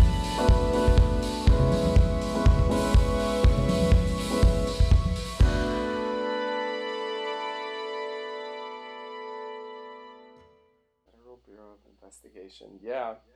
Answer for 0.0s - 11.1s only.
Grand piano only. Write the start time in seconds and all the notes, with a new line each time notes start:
Already playing: A3 B3 D4 F#4 C#5
0.38 A3 B3 D4 F#4 B4
0.73 A3 B3 D4 F#4 B4
1.47 G#3 B3 C#4 E4 B4
2.34 G#3 B3 C#4 E4 B4
2.69 G#3 B3 C#4 E4 B4
3.43 G#3 B3 C#4 E4 C#5
4.31 G#3 B3 C#4 E4 B4
5.39 A3 B3 D4 F#4 B4